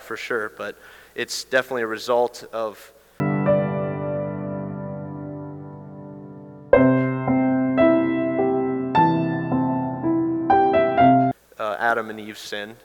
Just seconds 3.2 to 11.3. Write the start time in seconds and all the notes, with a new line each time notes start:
Already playing: G2 D3 B3 G4 E5
3.46 D5
6.73 C3 C5
7.28 C4
7.78 E4 E5
8.38 G4
8.95 E3 A5
9.52 C4
10.03 E4
10.50 G4 G5
10.73 E5
10.98 C3 F5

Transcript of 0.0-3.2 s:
for sure, but it's definitely a result of